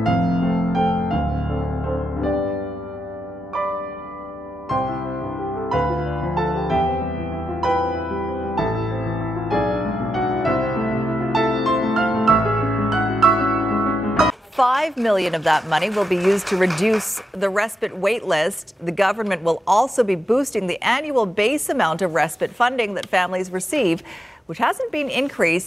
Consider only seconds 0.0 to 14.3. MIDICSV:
0, 0, Header, 1, 2, 480
1, 0, Start_track
1, 0, Key_signature, 0, "major"
1, 0, Tempo, 698487
1, 52, Time_signature, 6, 3, 24, 8
1, 1013, Tempo, 765306
1, 1493, Tempo, 891530
1, 1973, Tempo, 829876
1, 2453, Tempo, 760456
1, 2933, Tempo, 677966
1, 3413, Tempo, 647948
1, 4853, Tempo, 621118
1, 8693, Tempo, 635593
1, 10196, End_track
2, 0, Start_track
2, 0, Title_t, "Grand piano"
2, 0, Program_c, 0, 0
2, 0, Control_c, 0, 64, 127
2, 0, Note_on_c, 0, 45, 63
2, 39, Note_on_c, 0, 77, 91
2, 47, Note_on_c, 0, 29, 55
2, 48, Note_on_c, 0, 41, 55
2, 61, Control_c, 0, 64, 0
2, 69, Note_off_c, 0, 45, 0
2, 180, Control_c, 0, 64, 127
2, 273, Note_off_c, 0, 29, 0
2, 274, Note_off_c, 0, 41, 0
2, 288, Note_on_c, 0, 57, 43
2, 290, Note_on_c, 0, 60, 46
2, 293, Note_on_c, 0, 69, 47
2, 498, Note_off_c, 0, 57, 0
2, 500, Note_off_c, 0, 60, 0
2, 501, Note_off_c, 0, 69, 0
2, 513, Note_off_c, 0, 77, 0
2, 514, Note_on_c, 0, 79, 82
2, 521, Note_on_c, 0, 57, 41
2, 523, Note_on_c, 0, 60, 39
2, 525, Note_on_c, 0, 69, 39
2, 741, Note_off_c, 0, 57, 0
2, 742, Note_off_c, 0, 60, 0
2, 743, Note_off_c, 0, 69, 0
2, 760, Note_on_c, 0, 77, 73
2, 762, Note_off_c, 0, 79, 0
2, 771, Note_on_c, 0, 38, 51
2, 772, Note_on_c, 0, 26, 48
2, 776, Control_c, 0, 64, 0
2, 914, Control_c, 0, 64, 127
2, 1009, Note_off_c, 0, 26, 0
2, 1009, Note_off_c, 0, 38, 0
2, 1016, Note_on_c, 0, 60, 34
2, 1020, Note_on_c, 0, 62, 31
2, 1024, Note_on_c, 0, 69, 38
2, 1223, Note_off_c, 0, 60, 0
2, 1225, Note_off_c, 0, 62, 0
2, 1227, Note_off_c, 0, 69, 0
2, 1240, Note_on_c, 0, 72, 57
2, 1243, Note_off_c, 0, 77, 0
2, 1248, Note_on_c, 0, 60, 33
2, 1248, Note_on_c, 0, 62, 35
2, 1250, Note_on_c, 0, 69, 39
2, 1443, Note_on_c, 0, 43, 47
2, 1470, Note_off_c, 0, 60, 0
2, 1470, Note_off_c, 0, 62, 0
2, 1470, Note_off_c, 0, 69, 0
2, 1473, Note_on_c, 0, 59, 37
2, 1482, Note_on_c, 0, 62, 35
2, 1486, Note_on_c, 0, 67, 33
2, 1488, Note_on_c, 0, 74, 66
2, 1490, Note_off_c, 0, 72, 0
2, 1503, Control_c, 0, 64, 0
2, 1599, Control_c, 0, 64, 127
2, 2205, Note_off_c, 0, 74, 0
2, 2206, Note_on_c, 0, 86, 66
2, 2214, Note_on_c, 0, 74, 56
2, 2216, Note_on_c, 0, 83, 53
2, 2882, Note_off_c, 0, 43, 0
2, 2897, Note_off_c, 0, 59, 0
2, 2901, Note_off_c, 0, 62, 0
2, 2902, Note_off_c, 0, 74, 0
2, 2903, Note_off_c, 0, 67, 0
2, 2903, Note_off_c, 0, 83, 0
2, 2915, Note_on_c, 0, 84, 73
2, 2922, Note_on_c, 0, 36, 53
2, 2922, Note_on_c, 0, 79, 62
2, 2923, Note_off_c, 0, 86, 0
2, 2924, Note_on_c, 0, 72, 59
2, 2943, Control_c, 0, 64, 0
2, 3043, Note_on_c, 0, 64, 49
2, 3050, Control_c, 0, 64, 127
2, 3157, Note_on_c, 0, 60, 45
2, 3240, Note_off_c, 0, 64, 0
2, 3285, Note_on_c, 0, 43, 40
2, 3357, Note_off_c, 0, 60, 0
2, 3406, Note_on_c, 0, 67, 43
2, 3483, Note_off_c, 0, 43, 0
2, 3530, Note_on_c, 0, 69, 37
2, 3608, Note_off_c, 0, 67, 0
2, 3625, Note_off_c, 0, 79, 0
2, 3626, Note_off_c, 0, 72, 0
2, 3632, Note_off_c, 0, 36, 0
2, 3646, Note_on_c, 0, 83, 78
2, 3650, Note_off_c, 0, 84, 0
2, 3655, Note_on_c, 0, 71, 65
2, 3657, Note_off_c, 0, 69, 0
2, 3658, Note_on_c, 0, 77, 60
2, 3660, Note_on_c, 0, 38, 57
2, 3674, Control_c, 0, 64, 0
2, 3779, Note_on_c, 0, 65, 40
2, 3789, Control_c, 0, 64, 127
2, 3896, Note_on_c, 0, 62, 40
2, 3976, Note_off_c, 0, 65, 0
2, 4020, Note_on_c, 0, 53, 43
2, 4094, Note_off_c, 0, 62, 0
2, 4114, Note_off_c, 0, 71, 0
2, 4116, Note_off_c, 0, 77, 0
2, 4131, Note_on_c, 0, 81, 71
2, 4134, Note_on_c, 0, 69, 57
2, 4137, Note_on_c, 0, 65, 39
2, 4140, Note_off_c, 0, 83, 0
2, 4216, Note_off_c, 0, 53, 0
2, 4264, Note_on_c, 0, 67, 38
2, 4333, Note_off_c, 0, 65, 0
2, 4362, Note_off_c, 0, 69, 0
2, 4364, Note_off_c, 0, 38, 0
2, 4368, Note_off_c, 0, 67, 0
2, 4375, Note_on_c, 0, 79, 84
2, 4378, Note_off_c, 0, 81, 0
2, 4379, Note_on_c, 0, 67, 59
2, 4380, Note_on_c, 0, 76, 61
2, 4381, Note_on_c, 0, 40, 58
2, 4397, Control_c, 0, 64, 0
2, 4495, Note_on_c, 0, 60, 48
2, 4509, Control_c, 0, 64, 127
2, 4607, Note_on_c, 0, 55, 45
2, 4685, Note_off_c, 0, 60, 0
2, 4730, Note_on_c, 0, 52, 40
2, 4799, Note_off_c, 0, 55, 0
2, 4837, Note_on_c, 0, 64, 43
2, 4921, Note_off_c, 0, 52, 0
2, 4964, Note_on_c, 0, 65, 41
2, 5037, Note_off_c, 0, 64, 0
2, 5059, Note_off_c, 0, 67, 0
2, 5059, Note_off_c, 0, 76, 0
2, 5075, Note_on_c, 0, 83, 86
2, 5076, Note_off_c, 0, 79, 0
2, 5085, Note_on_c, 0, 71, 70
2, 5087, Note_on_c, 0, 79, 67
2, 5088, Note_on_c, 0, 64, 46
2, 5089, Note_off_c, 0, 65, 0
2, 5207, Note_on_c, 0, 60, 38
2, 5285, Note_off_c, 0, 64, 0
2, 5319, Note_on_c, 0, 64, 43
2, 5406, Note_off_c, 0, 60, 0
2, 5442, Note_on_c, 0, 55, 43
2, 5523, Note_off_c, 0, 64, 0
2, 5573, Note_on_c, 0, 60, 45
2, 5645, Note_off_c, 0, 55, 0
2, 5694, Note_on_c, 0, 55, 46
2, 5771, Note_off_c, 0, 60, 0
2, 5788, Note_off_c, 0, 71, 0
2, 5789, Note_off_c, 0, 40, 0
2, 5789, Note_off_c, 0, 79, 0
2, 5804, Note_on_c, 0, 81, 72
2, 5810, Note_on_c, 0, 33, 58
2, 5811, Note_on_c, 0, 69, 52
2, 5813, Note_on_c, 0, 76, 53
2, 5814, Note_off_c, 0, 83, 0
2, 5818, Note_off_c, 0, 55, 0
2, 5837, Control_c, 0, 64, 0
2, 5934, Note_on_c, 0, 64, 50
2, 5959, Control_c, 0, 64, 127
2, 6061, Note_on_c, 0, 60, 50
2, 6129, Note_off_c, 0, 64, 0
2, 6179, Note_on_c, 0, 52, 45
2, 6252, Note_off_c, 0, 60, 0
2, 6293, Note_on_c, 0, 64, 52
2, 6371, Note_off_c, 0, 52, 0
2, 6411, Note_on_c, 0, 65, 38
2, 6488, Note_off_c, 0, 64, 0
2, 6503, Note_off_c, 0, 69, 0
2, 6504, Note_off_c, 0, 76, 0
2, 6512, Note_off_c, 0, 33, 0
2, 6524, Note_on_c, 0, 80, 78
2, 6531, Note_off_c, 0, 81, 0
2, 6532, Note_on_c, 0, 68, 61
2, 6532, Note_on_c, 0, 74, 69
2, 6534, Note_on_c, 0, 35, 60
2, 6536, Note_off_c, 0, 65, 0
2, 6554, Control_c, 0, 64, 0
2, 6654, Control_c, 0, 64, 127
2, 6662, Note_on_c, 0, 62, 46
2, 6782, Note_on_c, 0, 56, 46
2, 6857, Note_off_c, 0, 62, 0
2, 6902, Note_on_c, 0, 47, 44
2, 6978, Note_off_c, 0, 56, 0
2, 6992, Note_off_c, 0, 68, 0
2, 6992, Note_off_c, 0, 74, 0
2, 7015, Note_on_c, 0, 78, 83
2, 7018, Note_off_c, 0, 80, 0
2, 7025, Note_on_c, 0, 66, 59
2, 7026, Note_on_c, 0, 62, 51
2, 7097, Note_off_c, 0, 47, 0
2, 7146, Note_on_c, 0, 64, 44
2, 7217, Note_off_c, 0, 62, 0
2, 7239, Note_off_c, 0, 35, 0
2, 7247, Note_off_c, 0, 66, 0
2, 7250, Note_off_c, 0, 64, 0
2, 7254, Note_on_c, 0, 76, 92
2, 7258, Note_off_c, 0, 78, 0
2, 7262, Note_on_c, 0, 64, 68
2, 7267, Note_on_c, 0, 36, 67
2, 7268, Note_on_c, 0, 72, 67
2, 7275, Control_c, 0, 64, 0
2, 7368, Control_c, 0, 64, 127
2, 7375, Note_on_c, 0, 60, 55
2, 7494, Note_on_c, 0, 57, 53
2, 7563, Note_off_c, 0, 60, 0
2, 7610, Note_on_c, 0, 48, 48
2, 7682, Note_off_c, 0, 57, 0
2, 7720, Note_off_c, 0, 64, 0
2, 7732, Note_on_c, 0, 64, 53
2, 7801, Note_off_c, 0, 48, 0
2, 7836, Note_on_c, 0, 65, 44
2, 7922, Note_off_c, 0, 64, 0
2, 7940, Note_off_c, 0, 72, 0
2, 7947, Note_off_c, 0, 76, 0
2, 7947, Note_on_c, 0, 81, 92
2, 7956, Note_on_c, 0, 64, 57
2, 7959, Note_on_c, 0, 69, 75
2, 7959, Note_on_c, 0, 76, 66
2, 7962, Note_off_c, 0, 65, 0
2, 8083, Note_on_c, 0, 60, 43
2, 8154, Note_off_c, 0, 64, 0
2, 8186, Note_off_c, 0, 69, 0
2, 8186, Note_off_c, 0, 76, 0
2, 8188, Note_on_c, 0, 84, 95
2, 8198, Note_off_c, 0, 81, 0
2, 8199, Note_on_c, 0, 64, 56
2, 8200, Note_on_c, 0, 72, 69
2, 8278, Note_off_c, 0, 60, 0
2, 8318, Note_on_c, 0, 57, 51
2, 8395, Note_off_c, 0, 64, 0
2, 8423, Note_on_c, 0, 89, 88
2, 8427, Note_off_c, 0, 72, 0
2, 8433, Note_on_c, 0, 77, 80
2, 8435, Note_on_c, 0, 60, 55
2, 8438, Note_off_c, 0, 84, 0
2, 8515, Note_off_c, 0, 57, 0
2, 8560, Note_on_c, 0, 57, 62
2, 8635, Note_off_c, 0, 60, 0
2, 8661, Note_off_c, 0, 36, 0
2, 8664, Note_on_c, 0, 88, 103
2, 8666, Note_off_c, 0, 77, 0
2, 8672, Note_on_c, 0, 85, 70
2, 8675, Note_on_c, 0, 33, 73
2, 8676, Note_on_c, 0, 76, 77
2, 8678, Note_off_c, 0, 89, 0
2, 8686, Note_off_c, 0, 57, 0
2, 8705, Control_c, 0, 64, 0
2, 8799, Note_on_c, 0, 68, 61
2, 8838, Control_c, 0, 64, 127
2, 8918, Note_on_c, 0, 61, 56
2, 8997, Note_off_c, 0, 68, 0
2, 9047, Note_on_c, 0, 56, 57
2, 9116, Note_off_c, 0, 61, 0
2, 9131, Note_off_c, 0, 85, 0
2, 9132, Note_off_c, 0, 76, 0
2, 9152, Note_on_c, 0, 90, 99
2, 9157, Note_off_c, 0, 88, 0
2, 9161, Note_on_c, 0, 78, 69
2, 9162, Note_on_c, 0, 64, 53
2, 9238, Note_off_c, 0, 56, 0
2, 9279, Note_on_c, 0, 66, 51
2, 9354, Note_off_c, 0, 64, 0
2, 9382, Note_on_c, 0, 88, 111
2, 9384, Note_off_c, 0, 78, 0
2, 9390, Note_on_c, 0, 64, 60
2, 9393, Note_on_c, 0, 76, 90
2, 9393, Note_on_c, 0, 85, 86
2, 9396, Note_off_c, 0, 90, 0
2, 9401, Note_off_c, 0, 66, 0
2, 9513, Note_on_c, 0, 61, 53
2, 9584, Note_off_c, 0, 64, 0
2, 9624, Note_on_c, 0, 64, 57
2, 9704, Note_off_c, 0, 61, 0
2, 9744, Note_on_c, 0, 56, 58
2, 9821, Note_off_c, 0, 64, 0
2, 9862, Note_on_c, 0, 61, 61
2, 9945, Note_off_c, 0, 56, 0
2, 9993, Note_on_c, 0, 56, 64
2, 10068, Note_off_c, 0, 61, 0
2, 10089, Note_off_c, 0, 33, 0
2, 10090, Note_off_c, 0, 76, 0
2, 10090, Note_off_c, 0, 85, 0
2, 10092, Note_on_c, 0, 35, 84
2, 10112, Note_on_c, 0, 87, 118
2, 10115, Note_off_c, 0, 88, 0
2, 10120, Note_on_c, 0, 83, 94
2, 10123, Note_off_c, 0, 56, 0
2, 10123, Note_on_c, 0, 75, 101
2, 10139, Control_c, 0, 64, 0
2, 10196, Note_off_c, 0, 35, 0
2, 10196, Note_off_c, 0, 75, 0
2, 10196, Note_off_c, 0, 83, 0
2, 10196, Note_off_c, 0, 87, 0
2, 10196, End_track
0, 0, End_of_file